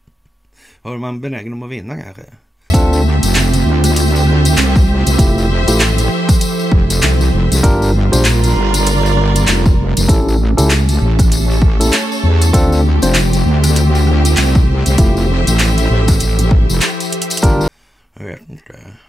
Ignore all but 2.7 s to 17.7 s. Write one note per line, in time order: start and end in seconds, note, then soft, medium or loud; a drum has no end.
2.70 3.20 D2 loud
2.70 5.15 A3 medium
2.70 3.01 C4 loud
2.70 5.16 C4 medium
2.70 3.01 D4 medium
2.70 3.01 F4 medium
2.70 8.63 G4 medium
2.70 3.52 A4 medium
2.70 3.01 A4 loud
2.70 3.73 E5 medium
2.70 kick loud
2.74 5.17 D3 medium
2.74 5.17 F4 loud
2.74 closed hi-hat medium
2.74 tambourine medium
2.93 tambourine soft
3.04 8.63 C5 medium
3.23 3.64 F1 loud
3.23 closed hi-hat medium
3.23 tambourine medium
3.35 clap loud
3.35 closed hi-hat medium
3.35 tambourine medium
3.53 closed hi-hat soft
3.53 tambourine soft
3.65 4.55 D2 loud
3.84 8.63 E5 medium
3.84 cross-stick soft
3.84 closed hi-hat medium
3.84 tambourine medium
3.96 closed hi-hat medium
3.96 tambourine medium
4.16 tambourine soft
4.27 cross-stick soft
4.30 cross-stick soft
4.33 cross-stick soft
4.36 cross-stick soft
4.43 cross-stick soft
4.43 closed hi-hat medium
4.43 tambourine medium
4.57 5.03 C2 loud
4.57 clap loud
4.57 closed hi-hat medium
4.57 tambourine medium
4.76 kick loud
4.76 tambourine soft
5.06 5.17 C2 loud
5.06 closed hi-hat medium
5.06 tambourine medium
5.18 5.65 F1 loud
5.18 7.61 F3 medium
5.18 5.45 A3 medium
5.18 5.45 E4 medium
5.18 7.61 E4 medium
5.18 5.46 F4 medium
5.18 5.45 G4 medium
5.18 7.61 G4 medium
5.18 7.61 A4 medium
5.18 kick loud
5.18 closed hi-hat medium
5.18 tambourine medium
5.38 tambourine soft
5.67 6.08 A1 medium
5.67 5.81 A3 medium
5.67 5.81 E4 medium
5.67 5.81 F4 medium
5.67 5.81 G4 medium
5.67 closed hi-hat medium
5.67 tambourine medium
5.80 clap loud
5.80 closed hi-hat medium
5.80 tambourine medium
5.98 closed hi-hat soft
5.98 tambourine soft
6.29 kick loud
6.29 cross-stick soft
6.29 closed hi-hat soft
6.29 tambourine medium
6.41 closed hi-hat medium
6.41 tambourine medium
6.59 tambourine soft
6.72 7.00 F1 medium
6.72 kick loud
6.90 closed hi-hat medium
6.90 tambourine medium
7.02 7.31 C2 loud
7.02 clap loud
7.02 closed hi-hat medium
7.02 tambourine medium
7.21 tambourine soft
7.33 7.48 F1 loud
7.51 7.62 C2 medium
7.51 closed hi-hat medium
7.51 tambourine medium
7.63 8.10 G1 medium
7.63 10.06 G3 medium
7.63 10.06 D4 medium
7.63 7.90 D4 loud
7.63 10.06 F4 medium
7.63 7.90 F4 medium
7.63 10.09 F4 medium
7.63 7.90 G4 medium
7.63 10.06 A#4 medium
7.63 7.90 A#4 loud
7.63 kick loud
7.63 closed hi-hat medium
7.63 tambourine medium
7.82 tambourine soft
8.10 8.54 A#1 loud
8.10 8.26 D4 medium
8.10 8.26 F4 medium
8.10 8.26 G4 medium
8.10 10.09 A#4 medium
8.10 8.26 C5 medium
8.10 closed hi-hat soft
8.10 tambourine medium
8.25 10.09 D5 medium
8.25 clap loud
8.25 closed hi-hat medium
8.25 tambourine medium
8.44 closed hi-hat soft
8.44 tambourine soft
8.55 9.45 G1 loud
8.74 cross-stick soft
8.74 closed hi-hat soft
8.74 tambourine medium
8.86 closed hi-hat medium
8.86 tambourine medium
9.06 tambourine soft
9.17 cross-stick soft
9.36 closed hi-hat medium
9.36 tambourine medium
9.47 9.93 F1 medium
9.47 clap loud
9.47 closed hi-hat medium
9.47 tambourine medium
9.66 kick loud
9.66 tambourine soft
9.97 10.07 F1 loud
9.97 closed hi-hat medium
9.97 tambourine medium
10.08 10.55 A1 loud
10.08 14.94 A3 medium
10.08 10.35 C#4 medium
10.08 12.51 C#4 medium
10.08 10.35 E4 medium
10.08 10.35 G4 medium
10.08 12.51 G4 loud
10.08 10.35 A4 medium
10.08 kick loud
10.08 closed hi-hat medium
10.08 tambourine medium
10.28 tambourine soft
10.57 10.99 C#2 loud
10.57 10.71 C#4 medium
10.57 10.71 E4 medium
10.57 10.71 G4 medium
10.57 10.71 A4 medium
10.57 closed hi-hat medium
10.57 tambourine medium
10.69 13.53 A4 medium
10.69 clap loud
10.69 closed hi-hat medium
10.69 tambourine medium
10.89 closed hi-hat soft
10.89 tambourine soft
11.01 11.91 A1 loud
11.19 12.54 C#5 medium
11.19 kick loud
11.19 cross-stick medium
11.19 closed hi-hat soft
11.19 tambourine medium
11.32 closed hi-hat medium
11.32 tambourine medium
11.51 tambourine soft
11.62 kick loud
11.80 11.93 C#4 medium
11.80 11.93 E4 medium
11.80 11.93 G4 medium
11.80 11.93 A4 medium
11.80 closed hi-hat medium
11.80 tambourine medium
11.93 clap loud
11.93 closed hi-hat medium
11.93 tambourine medium
12.12 tambourine soft
12.23 12.52 E2 loud
12.42 closed hi-hat medium
12.42 tambourine medium
12.53 12.99 D2 loud
12.53 14.96 D3 medium
12.53 14.96 C4 medium
12.53 12.80 C4 loud
12.53 12.80 D4 loud
12.53 14.96 F4 loud
12.53 12.80 F4 loud
12.53 17.68 G4 medium
12.53 12.80 A4 loud
12.53 kick loud
12.53 closed hi-hat medium
12.53 tambourine medium
12.72 tambourine soft
13.02 13.43 F1 loud
13.02 13.16 C4 medium
13.02 13.16 D4 medium
13.02 13.16 F4 medium
13.02 13.16 C5 medium
13.02 closed hi-hat medium
13.02 tambourine medium
13.15 clap loud
13.15 closed hi-hat medium
13.15 tambourine medium
13.24 17.68 C5 medium
13.33 closed hi-hat soft
13.33 tambourine soft
13.41 14.35 D2 loud
13.41 17.68 E5 medium
13.64 cross-stick medium
13.64 closed hi-hat soft
13.64 tambourine medium
13.76 closed hi-hat medium
13.76 tambourine medium
13.95 tambourine soft
14.07 cross-stick soft
14.25 closed hi-hat medium
14.25 tambourine medium
14.37 14.83 C2 loud
14.37 clap loud
14.37 closed hi-hat medium
14.37 tambourine medium
14.55 kick loud
14.55 tambourine soft
14.86 14.96 C2 loud
14.86 closed hi-hat medium
14.86 tambourine medium
14.98 15.44 F1 loud
14.98 17.41 F3 medium
14.98 15.25 A3 medium
14.98 15.25 E4 medium
14.98 17.41 E4 medium
14.98 15.25 F4 medium
14.98 15.25 G4 medium
14.98 17.41 G4 medium
14.98 17.41 A4 loud
14.98 kick loud
14.98 closed hi-hat medium
14.98 tambourine medium
15.17 tambourine soft
15.47 15.88 A1 loud
15.47 closed hi-hat medium
15.47 tambourine medium
15.59 clap loud
15.59 closed hi-hat medium
15.59 tambourine medium
15.78 closed hi-hat soft
15.78 tambourine soft
15.90 16.19 A1 loud
16.08 kick loud
16.08 cross-stick medium
16.08 closed hi-hat soft
16.08 tambourine medium
16.20 16.67 A1 medium
16.20 closed hi-hat medium
16.20 tambourine medium
16.39 closed hi-hat soft
16.39 tambourine soft
16.51 kick loud
16.69 16.80 F1 loud
16.69 tambourine medium
16.81 clap loud
16.81 closed hi-hat medium
16.81 tambourine medium
17.00 closed hi-hat soft
17.00 tambourine soft
17.12 closed hi-hat medium
17.22 closed hi-hat medium
17.30 closed hi-hat medium
17.30 tambourine medium
17.37 closed hi-hat medium
17.42 17.68 G1 medium
17.42 17.68 G3 medium
17.42 17.68 D4 loud
17.42 17.68 D4 medium
17.42 17.68 F4 medium
17.42 17.68 G4 medium
17.42 17.68 A#4 loud
17.42 kick loud
17.42 closed hi-hat medium
17.42 tambourine medium
17.61 tambourine soft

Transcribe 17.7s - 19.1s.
Jag vet inte.